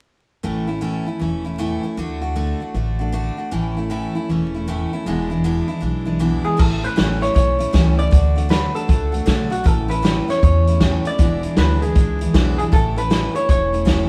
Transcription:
0.43 upright bass A1, steel-string acoustic guitar A2 E3 A3 C#4 E4
0.68 steel-string acoustic guitar A3 C#4 E4
0.81 steel-string acoustic guitar A2 E3 A3 C#4 E4
1.06 steel-string acoustic guitar A3 C#4 E4
1.20 upright bass E1, steel-string acoustic guitar E3 A3 C#4 E4
1.45 steel-string acoustic guitar A3 C#4 E4
1.58 steel-string acoustic guitar A2 E3 A3 C#4 E4
1.83 steel-string acoustic guitar A3 C#4 E4
1.97 upright bass D2, steel-string acoustic guitar D3 A3 D4 F#4
2.22 steel-string acoustic guitar A3 D4 F#4
2.36 steel-string acoustic guitar D3 A3 D4 F#4
2.60 steel-string acoustic guitar A3 D4 F#4
2.74 upright bass A1, steel-string acoustic guitar D3 A3 D4 F#4
2.99 steel-string acoustic guitar A3 D4 F#4
3.12 steel-string acoustic guitar D3 A3 D4 F#4
3.37 steel-string acoustic guitar A3 D4 F#4
3.51 upright bass A1, steel-string acoustic guitar A2 E3 A3 C#4 E4
3.76 steel-string acoustic guitar A3 C#4 E4
3.90 steel-string acoustic guitar A2 E3 A3 C#4 E4
4.15 steel-string acoustic guitar A3 C#4 E4
4.29 upright bass E1, steel-string acoustic guitar E3 A3 C#4 E4
4.54 steel-string acoustic guitar A3 C#4 E4
4.68 steel-string acoustic guitar A2 E3 A3 C#4 E4
4.93 steel-string acoustic guitar A3 C#4 E4
5.06 upright bass E1, steel-string acoustic guitar E2 B2 E3 G#3 D4 E4
5.30 steel-string acoustic guitar E3 G#3 D4 E4
5.44 steel-string acoustic guitar E2 B2 E3 G#3 D4 E4
5.68 steel-string acoustic guitar E3 G#3 D4 E4
5.80 upright bass B1, steel-string acoustic guitar E3 G#3 D4 E4
6.06 steel-string acoustic guitar E3 G#3 D4 E4
6.19 steel-string acoustic guitar E2 B2 E3 G#3 D4 E4
6.44 steel-string acoustic guitar E3 G#3 D4 E4, clean electric guitar G#4
6.57 upright bass A1, steel-string acoustic guitar A2 E3 A3 C#4 E4, clean electric guitar A4, kick, crash
6.83 steel-string acoustic guitar A3 C#4 E4, clean electric guitar B4, closed hi-hat
6.96 upright bass A1, steel-string acoustic guitar A2 E3 A3 C#4 E4, snare, closed hi-hat
7.21 steel-string acoustic guitar A3 C#4 E4, clean electric guitar C#5, snare, closed hi-hat
7.34 upright bass B1, steel-string acoustic guitar E3 A3 C#4 E4, clean electric guitar C#5, kick, closed hi-hat
7.59 steel-string acoustic guitar A3 C#4 E4, closed hi-hat
7.73 upright bass C#2, steel-string acoustic guitar A2 E3 A3 C#4 E4, kick, snare, closed hi-hat
7.97 steel-string acoustic guitar A3 C#4 E4, clean electric guitar D5, closed hi-hat
8.11 upright bass D2, steel-string acoustic guitar D3 A3 D4 F#4, kick, closed hi-hat
8.36 steel-string acoustic guitar A3 D4 F#4, closed hi-hat
8.49 steel-string acoustic guitar D3 A3 D4 F#4, clean electric guitar B4, snare, closed hi-hat
8.75 steel-string acoustic guitar A3 D4 F#4, clean electric guitar A4, closed hi-hat
8.88 upright bass C#2, steel-string acoustic guitar D3 A3 D4 F#4, kick, closed hi-hat
9.12 steel-string acoustic guitar A3 D4 F#4, closed hi-hat
9.26 upright bass B1, steel-string acoustic guitar D3 A3 D4 F#4, kick, snare, closed hi-hat
9.50 steel-string acoustic guitar A3 D4 F#4, clean electric guitar F#4, closed hi-hat
9.64 upright bass A1, steel-string acoustic guitar A2 E3 A3 C#4 E4, clean electric guitar A4, kick, closed hi-hat
9.88 steel-string acoustic guitar A3 C#4 E4, clean electric guitar B4, closed hi-hat
10.02 steel-string acoustic guitar A2 E3 A3 C#4 E4, snare, closed hi-hat
10.28 steel-string acoustic guitar A3 C#4 E4, clean electric guitar C#5, snare, closed hi-hat
10.42 upright bass E2, steel-string acoustic guitar E3 A3 C#4 E4, clean electric guitar C#5, kick, closed hi-hat
10.67 steel-string acoustic guitar A3 C#4 E4, closed hi-hat
10.80 steel-string acoustic guitar A2 E3 A3 C#4 E4, kick, snare, closed hi-hat
11.05 steel-string acoustic guitar A3 E4, clean electric guitar D5, closed hi-hat
11.18 upright bass E1, steel-string acoustic guitar E2 B2 E3 G#3 D4 E4, kick, closed hi-hat
11.43 steel-string acoustic guitar E3 G#3 D4 E4, closed hi-hat
11.57 upright bass D2, steel-string acoustic guitar E2 B2 E3 G#3 D4 E4, clean electric guitar B4, snare, closed hi-hat
11.82 steel-string acoustic guitar E3 G#3 D4 E4, clean electric guitar G#4, closed hi-hat
11.95 upright bass C#2, steel-string acoustic guitar E3 G#3 D4 E4, kick, closed hi-hat
12.21 steel-string acoustic guitar E3 G#3 D4 E4, closed hi-hat
12.34 upright bass B1, steel-string acoustic guitar E2 B2 E3 G#3 D4 E4, kick, snare, closed hi-hat
12.58 steel-string acoustic guitar E3 G#3 D4 E4, clean electric guitar G#4, closed hi-hat
12.72 upright bass A1, steel-string acoustic guitar A2 E3 A3 C#4 E4, clean electric guitar A4, kick, closed hi-hat
12.96 steel-string acoustic guitar A3 C#4 E4, clean electric guitar B4, closed hi-hat
13.10 steel-string acoustic guitar A2 E3 A3 C#4 E4, snare, closed hi-hat
13.35 steel-string acoustic guitar A3 C#4 E4, clean electric guitar C#5, closed hi-hat
13.49 upright bass E1, steel-string acoustic guitar E3 A3 C#4 E4, clean electric guitar C#5, kick, closed hi-hat
13.73 steel-string acoustic guitar A3 C#4 E4, closed hi-hat
13.85 steel-string acoustic guitar A2 E3 A3 C#4 E4, kick, snare, closed hi-hat

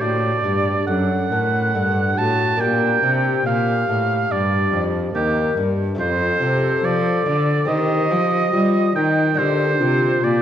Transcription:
Already playing: lute A3 D4
0.01 lute A2, cello A2, flute F#4, oboe D5
0.44 lute G2, cello G2, flute G4
0.87 lute F#2, cello F#2, flute A4, oboe F#5
1.31 cello A2, lute A2, flute A#4
1.75 cello G2, lute G2, flute A4
2.18 cello A2, lute A2, flute F#4, oboe A5
2.56 lute A#3 D4
2.60 cello A#2, lute A#2, flute G4, oboe G5
3.03 cello C3, lute C3
3.46 cello A#2, lute A#2, oboe F5
3.88 cello A2, lute A2
4.31 lute G2, cello G2, oboe D5
4.73 cello F2, lute F2
5.13 cello D#2, lute D#2, oboe G4, flute A#4
5.57 cello G2, lute G2
5.95 lute A3 F4
5.99 cello F2, lute F2, flute A4, oboe C5
6.41 cello C3, lute C3
6.84 cello F3, lute F3, oboe D5
7.26 lute D3, cello D3
7.65 cello D#3, lute D#3 C4 G4, flute G4, oboe D#5
8.11 cello F3, lute F3
8.53 cello G3, lute G3, flute F4
8.95 cello D#3, lute D#3, flute D#4, oboe G5
9.34 lute A#3 D4 F4, flute G4
9.38 cello D3, lute D3, oboe C5
9.80 cello C3, lute C3, flute F4
10.24 lute A#2, cello A#2, oboe D5

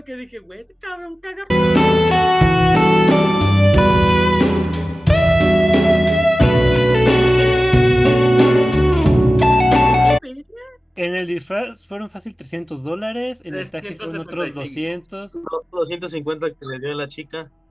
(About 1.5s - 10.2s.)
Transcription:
Already playing: fingered electric bass E2, tine electric piano G3 B3 D4 F#4, overdriven electric guitar B4
1.75 overdriven electric guitar A4, snare, closed hi-hat
2.08 overdriven electric guitar F#4, closed hi-hat
2.41 fingered electric bass E3, kick, closed hi-hat
2.73 tine electric piano G3 B3 D4 F#4, overdriven electric guitar A4, closed hi-hat
3.08 overdriven electric guitar D5, snare, closed hi-hat
3.40 fingered electric bass G2, closed hi-hat
3.73 fingered electric bass E2, tine electric piano G3 B3 D4 F#4, kick, closed hi-hat
3.78 overdriven electric guitar B4
4.07 closed hi-hat
4.40 snare, closed hi-hat
4.73 closed hi-hat
5.06 fingered electric bass E2, overdriven electric guitar E5, kick, closed hi-hat
5.40 tine electric piano G3 B3 D4 F#4, closed hi-hat
5.73 snare, closed hi-hat
6.07 closed hi-hat
6.40 fingered electric bass B1, tine electric piano A3 C#4 D4 F#4, clean electric guitar B3 D4 A4 C#5, overdriven electric guitar B4, kick, closed hi-hat
6.74 overdriven electric guitar B4, closed hi-hat
6.94 overdriven electric guitar A4
7.06 clean electric guitar B3 D4 A4 C#5, overdriven electric guitar F#4, snare, closed hi-hat
7.39 clean electric guitar D4 A4 C#5, closed hi-hat
7.73 fingered electric bass B2, kick, closed hi-hat
8.05 tine electric piano A3 C#4 D4 F#4, clean electric guitar A4 C#5, closed hi-hat
8.09 clean electric guitar D4
8.38 clean electric guitar B3 D4 A4 C#5, snare, closed hi-hat
8.72 fingered electric bass D2, closed hi-hat
9.04 fingered electric bass B1, tine electric piano A3 C#4 D4 F#4, kick, closed hi-hat
9.39 overdriven electric guitar A5, closed hi-hat
9.60 overdriven electric guitar F#5
9.72 clean electric guitar B3 D4 A4 C#5, snare, closed hi-hat
9.76 overdriven electric guitar A5
9.94 overdriven electric guitar F#5
10.05 clean electric guitar D4 A4 C#5, closed hi-hat
10.10 overdriven electric guitar D5

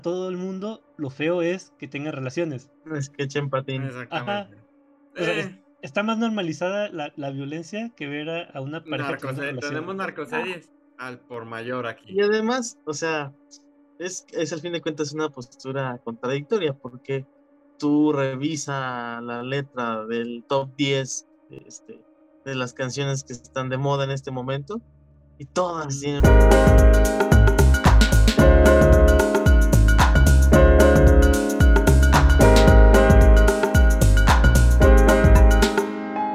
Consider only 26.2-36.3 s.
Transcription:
Already playing: grand piano G#3 C4 D#4 G4 A#4
26.23 log drum bass G#1, grand piano G#3 C4 D#4 G4 A#4, kick, high agogo, shaker
26.40 shaker
26.50 grand piano G#3 C4 D#4 G4 C5, cross-stick, open hi-hat, high agogo, shaker
26.67 log drum bass G#1, kick, shaker
26.78 kick, shaker
26.94 high agogo, shaker
27.05 open hi-hat, shaker
27.20 cross-stick, shaker
27.32 log drum bass G#2, kick, high agogo, shaker
27.47 cross-stick, shaker
27.59 log drum bass C2, cross-stick, open hi-hat, shaker
27.74 high agogo, shaker
27.85 log drum bass G#1, kick, clap, low woodblock, shaker
28.01 snare, high agogo, shaker
28.12 log drum bass G#1, open hi-hat, shaker
28.28 snare, shaker
28.37 log drum bass C#2, grand piano G#3 C#4 D#4 F4 C5, kick, high agogo, shaker
28.64 grand piano G#3 C#4 D#4 F4 C5, cross-stick, open hi-hat, high agogo, shaker
28.81 log drum bass C#2, kick, shaker
28.93 kick, shaker
29.08 high agogo, shaker
29.19 cross-stick, open hi-hat, shaker
29.35 cross-stick, shaker
29.46 kick, high agogo, shaker
29.62 shaker
29.73 log drum bass G#1, open hi-hat, shaker
29.88 high agogo, shaker
30.00 kick, clap, low woodblock, shaker
30.15 log drum bass C2, high agogo, shaker
30.27 log drum bass C2, open hi-hat, shaker
30.42 shaker
30.52 log drum bass C#2, grand piano G#3 C#4 D#4 F4 C5, kick, high agogo, shaker
30.78 grand piano G#3 C#4 D#4 F4 C5, cross-stick, open hi-hat, high agogo, shaker
30.96 log drum bass C#2, kick, shaker
31.07 kick, shaker
31.22 high agogo, shaker
31.34 open hi-hat, shaker
31.49 shaker
31.60 kick, high agogo, shaker
31.76 cross-stick, shaker
31.87 log drum bass C2, cross-stick, open hi-hat, shaker
32.03 high agogo, shaker
32.14 log drum bass C#2, kick, clap, low woodblock, shaker
32.30 high agogo, shaker
32.39 log drum bass G#1, grand piano G#3 C4 D#4 G4 A#4, open hi-hat, shaker
32.56 snare, shaker
32.67 log drum bass G#1, kick, high agogo, shaker
32.93 grand piano G#3 C4 D#4 G4 C5, cross-stick, open hi-hat, high agogo, shaker
33.10 log drum bass G#1, kick, shaker
33.21 kick, shaker
33.37 high agogo, shaker
33.48 cross-stick, open hi-hat, shaker
33.63 cross-stick, shaker
33.75 kick, high agogo, shaker
33.90 shaker
34.02 log drum bass G1, open hi-hat, shaker
34.17 high agogo, shaker
34.28 kick, clap, low woodblock, shaker
34.44 log drum bass A#1, high agogo, shaker
34.55 log drum bass A#1, open hi-hat, shaker
34.71 shaker
34.80 log drum bass G#1, grand piano G#3 C4 D#4 G4 C5, kick, high agogo, shaker
34.98 shaker
35.07 grand piano G#3 C4 D#4 G4 C5, cross-stick, open hi-hat, high agogo, shaker
35.24 log drum bass G#1, kick, shaker
35.35 kick, low woodblock, shaker
35.51 high agogo, shaker
35.62 cross-stick, snare, open hi-hat, shaker
35.78 cross-stick, shaker
36.16 grand piano G#5

